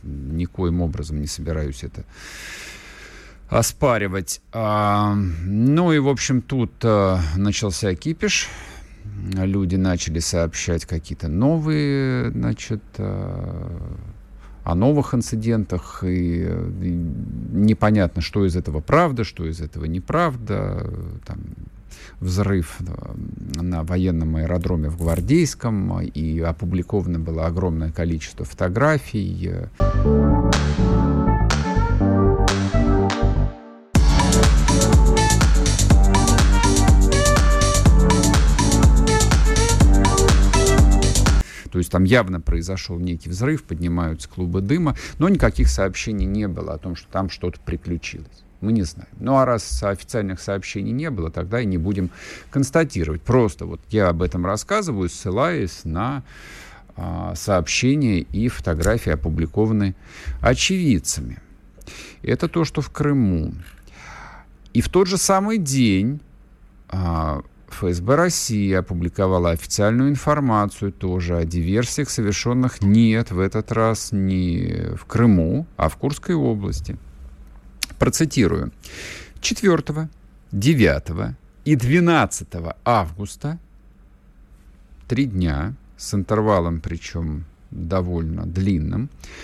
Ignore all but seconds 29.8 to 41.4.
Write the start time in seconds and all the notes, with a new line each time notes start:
Already playing: D5
29.80 G1
29.93 G1
30.04 D2 F#3 A3 C#4 D4 A4
30.29 A1
30.42 A1 F#3 A3 C#4 D4 A4
30.54 D2, clap
30.77 A1 F#3 A3 C#4 D4 A4
30.91 A1
31.02 D2
31.15 F#3 A3 C#4 D4 A4
31.27 A1 A4
31.40 A1
31.51 D2, clap
31.64 F#3 A3 C#4 D4 A4
31.75 G1 A#4
31.89 G1
32.00 G2 A#3 D4 G4
32.25 G1
32.37 G1 A#3 D4 G4
32.49 G2, clap
32.73 G1 A#3 D4 G4 E5
32.86 G1 E5
32.98 G2
33.10 A#3 D4 G4, clap
33.22 G1
33.35 G1
33.95 D2 F#3 A3 C#4 D4 A4, kick, closed hi-hat, crash, impact, cabasa
34.08 cabasa
34.19 A1, open hi-hat, high woodblock
34.32 A1 F#3 A3 C#4 D4 A4, closed hi-hat, cabasa
34.44 D2, kick, clap, closed hi-hat, cabasa
34.57 cabasa
34.68 A1 F#3 A3 C#4 D4 A4, open hi-hat, high woodblock
34.81 A1, closed hi-hat, cabasa
34.93 kick, closed hi-hat, cabasa
35.05 F#3 A3 C#4 D4 A4, cabasa
35.17 A1 A4, open hi-hat
35.30 A1, closed hi-hat, cabasa
35.41 kick, clap, closed hi-hat, cabasa
35.54 F#3 A3 C#4 D4 A4, cabasa
35.66 G1, open hi-hat
35.79 G1, closed hi-hat, cabasa
35.90 G2 A#3 D4 G4, kick, closed hi-hat, cabasa
36.04 cabasa
36.14 G1, open hi-hat, high woodblock
36.27 G1 A#3 D4 G4, closed hi-hat, cabasa
36.39 G2, kick, clap, closed hi-hat, cabasa
36.52 A#4, cabasa
36.63 G1 A#3 D4 G4, open hi-hat, high woodblock
36.76 G1, closed hi-hat, cabasa
36.88 G2, kick, closed hi-hat, cabasa
37.01 A#3 D4 G4, cabasa
37.12 G1 D5, open hi-hat
37.25 G1, closed hi-hat, cabasa
37.37 G2, kick, clap, closed hi-hat, cabasa
37.50 A#3 D4 G4, cabasa
37.61 G1, open hi-hat
37.74 G1, closed hi-hat, cabasa
37.85 D2 F#3 A3 C#4 D4 A4, kick, closed hi-hat, cabasa
37.99 cabasa
38.10 A1, open hi-hat, high woodblock
38.23 A1 F#3 A3 C#4 D4 A4, closed hi-hat, cabasa
38.34 D2, kick, clap, cabasa
38.48 cabasa
38.58 A1 F#3 A3 C#4 D4 A4, open hi-hat, high woodblock
38.71 A1, closed hi-hat, cabasa
38.83 D2, kick, closed hi-hat, cabasa
38.96 F#3 A3 C#4 D4 A4, cabasa
39.07 A1 A4, open hi-hat
39.20 A1, closed hi-hat, cabasa
39.32 kick, clap, closed hi-hat, cabasa
39.45 F#3 A3 C#4 D4 A4, cabasa
39.56 G1 A#4, open hi-hat
39.69 G1, closed hi-hat, cabasa
39.80 G2 A#3 D4 G4, kick, closed hi-hat, cabasa
39.94 cabasa
40.05 G1, open hi-hat, high woodblock
40.18 G1 A#3 D4 G4, closed hi-hat, cabasa
40.29 G2, kick, clap, closed hi-hat, cabasa
40.42 cabasa
40.53 G1 A#3 D4 G4 E5, open hi-hat, high woodblock
40.66 G1 E5, closed hi-hat, cabasa
40.78 G2, kick, closed hi-hat, cabasa
40.91 A#3 D4 G4, cabasa
41.02 G1, open hi-hat
41.15 G1, closed hi-hat, cabasa
41.27 G2, kick, clap, closed hi-hat, cabasa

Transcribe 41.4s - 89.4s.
То есть там явно произошел некий взрыв, поднимаются клубы дыма, но никаких сообщений не было о том, что там что-то приключилось. Мы не знаем. Ну а раз официальных сообщений не было, тогда и не будем констатировать. Просто вот я об этом рассказываю, ссылаясь на а, сообщения и фотографии, опубликованные очевидцами. Это то, что в Крыму. И в тот же самый день а, ФСБ России опубликовала официальную информацию тоже о диверсиях, совершенных нет в этот раз не в Крыму, а в Курской области– Процитирую. 4, 9 и 12 августа, три дня, с интервалом причем довольно длинным,